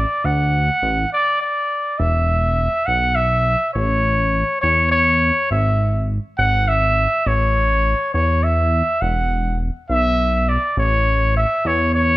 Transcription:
0.00 0.26 D5 medium
0.24 0.70 D2 loud
0.24 1.12 F#5 medium
0.83 1.06 A1 loud
1.13 1.40 D5 loud
1.41 2.00 D5 loud
1.99 2.68 E1 loud
1.99 2.88 E5 medium
2.86 3.56 B1 medium
2.86 3.17 F#5 loud
3.15 3.73 E5 loud
3.74 4.44 A1 loud
3.74 4.58 C#5 medium
4.61 5.31 E2 medium
4.61 4.90 C#5 medium
4.91 5.46 C#5 loud
5.51 6.19 G#1 loud
5.51 6.08 E5 medium
6.38 7.07 G#1 loud
6.38 6.70 F#5 loud
6.68 7.29 E5 loud
7.26 7.95 A1 loud
7.26 8.13 C#5 loud
8.14 8.82 E2 medium
8.14 8.45 C#5 medium
8.43 9.03 E5 loud
9.01 9.70 E1 loud
9.01 9.60 F#5 medium
9.90 10.58 B1 medium
9.90 10.50 E5 loud
10.49 10.77 D5 medium
10.77 11.45 A1 loud
10.77 11.32 C#5 medium
11.37 11.68 E5 loud
11.65 12.16 E2 loud
11.65 11.94 C#5 loud
11.95 12.16 C#5 loud

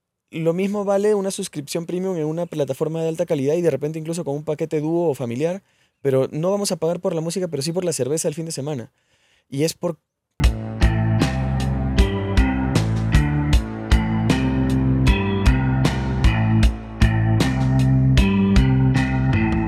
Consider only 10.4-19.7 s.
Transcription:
10.40 19.67 A1 medium
10.40 19.67 A2 medium
10.40 kick loud
10.40 closed hi-hat medium
10.81 11.18 A1 medium
10.81 11.19 A2 loud
10.81 kick loud
10.81 closed hi-hat medium
11.20 11.94 C2 loud
11.20 11.97 C3 loud
11.20 snare loud
11.20 closed hi-hat medium
11.60 closed hi-hat medium
11.98 12.34 G2 medium
11.98 12.35 G3 medium
11.98 kick loud
11.98 closed hi-hat medium
12.37 12.73 C2 medium
12.37 12.75 C3 loud
12.37 kick loud
12.37 closed hi-hat medium
12.75 13.11 A1 medium
12.75 13.07 A2 medium
12.75 snare loud
12.75 closed hi-hat medium
12.96 snare soft
13.13 13.50 D2 medium
13.13 13.51 D3 loud
13.13 kick loud
13.13 closed hi-hat medium
13.53 kick loud
13.53 closed hi-hat medium
13.91 14.28 A1 loud
13.91 14.29 A2 loud
13.91 kick loud
13.91 closed hi-hat medium
14.30 15.03 C2 loud
14.30 15.06 C3 loud
14.30 snare loud
14.30 closed hi-hat medium
14.70 closed hi-hat medium
15.07 15.44 G2 loud
15.07 15.45 G3 loud
15.07 kick loud
15.07 closed hi-hat medium
15.46 15.82 C2 medium
15.46 15.83 C3 loud
15.46 kick loud
15.46 closed hi-hat medium
15.84 16.21 C2 medium
15.84 16.22 C3 loud
15.84 snare loud
15.84 closed hi-hat medium
16.24 16.60 A1 loud
16.24 16.62 A2 medium
16.24 kick loud
16.24 closed hi-hat medium
16.63 kick loud
16.63 closed hi-hat medium
17.01 17.37 A1 loud
17.01 17.39 A2 loud
17.01 kick loud
17.01 closed hi-hat medium
17.40 18.14 C2 loud
17.40 18.17 C3 loud
17.40 snare loud
17.40 closed hi-hat loud
17.60 snare soft
17.79 closed hi-hat medium
18.17 18.53 G2 medium
18.17 18.55 G3 medium
18.17 kick loud
18.17 closed hi-hat medium
18.56 18.92 C2 medium
18.56 18.94 C3 loud
18.56 kick loud
18.56 closed hi-hat medium
18.95 19.31 C2 medium
18.95 19.32 C3 loud
18.95 snare medium
19.33 19.67 A1 medium
19.33 19.67 A2 medium
19.33 mid tom medium
19.52 floor tom medium

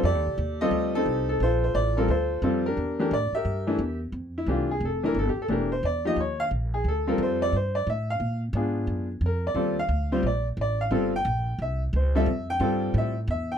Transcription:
0.03 0.15 F2 medium
0.03 0.60 G4 medium
0.03 0.60 A4 medium
0.03 0.62 D5 loud
0.15 0.26 D#2 medium
0.26 0.37 C2 medium
0.38 0.70 D#2 medium
0.61 1.05 G3 medium
0.61 0.95 C4 medium
0.61 1.05 F4 medium
0.61 1.25 G4 medium
0.61 0.94 A4 medium
0.61 0.96 D#5 loud
0.71 1.05 D2 medium
0.95 1.39 C4 medium
0.95 1.39 D#4 medium
0.95 1.27 A4 loud
1.06 1.40 C2 medium
1.29 1.41 A4 medium
1.40 1.74 A#1 medium
1.40 1.97 F4 medium
1.40 1.96 A4 medium
1.40 1.62 C5 medium
1.64 1.76 C5 medium
1.75 2.08 A1 medium
1.75 1.97 D5 medium
1.97 2.09 G3 medium
1.97 2.09 C4 medium
1.97 2.09 F4 medium
1.97 2.09 A4 medium
1.97 2.10 A#4 medium
2.08 2.41 D2 medium
2.08 2.42 F4 medium
2.08 2.42 A4 medium
2.08 2.41 C5 medium
2.42 2.76 F2 medium
2.42 2.63 G3 medium
2.42 2.63 C4 medium
2.42 2.63 F4 medium
2.42 2.63 A4 medium
2.66 2.99 D4 medium
2.66 2.99 G4 medium
2.66 3.00 A#4 medium
2.77 3.10 E2 medium
3.00 3.11 E3 medium
3.00 3.11 A3 medium
3.00 3.11 D4 medium
3.00 3.11 G4 medium
3.00 3.13 A#4 medium
3.11 3.31 A2 medium
3.11 3.32 D5 medium
3.32 3.98 G4 medium
3.32 3.98 A#4 medium
3.32 3.98 E5 medium
3.32 muted upright bass stroke soft
3.45 3.78 G2 medium
3.67 3.79 E3 medium
3.67 3.79 A3 medium
3.67 3.78 D4 medium
3.67 3.79 E4 medium
3.79 4.12 E2 medium
4.12 4.46 F2 medium
4.38 4.49 E4 medium
4.46 4.80 C2 medium
4.46 4.67 E3 medium
4.46 4.67 A3 medium
4.46 4.68 D4 medium
4.46 4.68 G4 medium
4.51 4.70 F4 medium
4.71 4.82 G#4 medium
4.80 5.14 F1 medium
4.85 5.04 A4 medium
5.03 5.15 E3 medium
5.03 5.15 A3 medium
5.03 5.15 D4 medium
5.03 5.15 E4 medium
5.03 5.17 A#4 medium
5.15 5.35 G1 medium
5.19 5.28 A4 medium
5.29 5.39 G4 medium
5.36 muted upright bass stroke soft
5.42 5.46 A4 medium
5.47 5.82 E1 medium
5.47 5.69 E3 medium
5.47 5.69 A3 medium
5.47 5.69 D4 medium
5.47 5.69 G4 medium
5.47 5.50 A4 medium
5.52 5.72 A#4 medium
5.72 5.84 C5 medium
5.83 6.16 E2 medium
5.83 6.05 D5 medium
6.05 6.16 F3 medium
6.05 6.17 A#3 medium
6.05 6.17 D#4 medium
6.05 6.16 G4 medium
6.05 6.18 D#5 medium
6.16 6.50 D#2 medium
6.16 6.40 C#5 medium
6.40 6.47 F5 loud
6.51 6.84 A#1 medium
6.74 6.86 G#4 medium
6.84 7.17 D2 medium
6.88 7.06 A4 medium
7.07 7.51 G3 medium
7.07 7.51 C4 medium
7.07 7.51 F4 medium
7.07 7.51 A4 medium
7.07 7.20 A#4 medium
7.18 7.51 F2 medium
7.23 7.42 C5 medium
7.42 7.54 D5 loud
7.52 7.86 G2 medium
7.52 7.75 C5 medium
7.75 7.87 D5 medium
7.87 8.19 A2 medium
7.87 8.09 E5 medium
8.10 8.41 F5 loud
8.20 8.52 A#2 medium
8.53 8.86 G#2 loud
8.53 9.06 B3 medium
8.53 9.06 D4 medium
8.53 9.06 F4 medium
8.53 9.06 G#4 medium
8.87 9.20 F#2 medium
9.21 9.54 F2 medium
9.26 9.45 A#4 medium
9.47 9.77 D5 medium
9.55 9.88 D#2 medium
9.55 9.75 G3 medium
9.55 9.75 C4 medium
9.55 9.75 F4 medium
9.55 9.75 A4 medium
9.79 10.22 F5 loud
9.89 10.22 D2 medium
10.12 10.23 G3 medium
10.12 10.23 C4 medium
10.12 10.23 F4 medium
10.12 10.23 C5 medium
10.23 10.56 A#1 medium
10.23 10.46 D5 medium
10.57 10.90 A1 medium
10.61 10.80 D5 medium
10.81 11.12 F5 medium
10.91 11.24 G1 medium
10.91 11.11 G3 medium
10.91 11.11 C4 medium
10.91 11.11 F4 medium
10.91 11.11 A4 medium
11.16 11.58 G5 loud
11.25 11.58 A#1 loud
11.59 11.92 C2 medium
11.59 11.81 E5 medium
11.93 12.25 C#2 loud
11.93 12.15 C5 medium
12.15 12.26 G3 medium
12.15 12.27 C4 medium
12.15 12.26 F4 medium
12.15 12.26 A4 medium
12.15 12.47 E5 loud
12.26 12.59 F2 medium
12.50 12.93 G5 loud
12.60 12.93 G2 medium
12.60 13.12 G3 medium
12.60 13.12 C4 medium
12.60 13.12 F4 medium
12.60 13.12 A4 medium
12.94 13.27 A2 medium
12.94 13.17 E5 medium
13.28 13.57 E2 loud
13.28 13.51 E5 medium
13.52 13.57 G5 medium

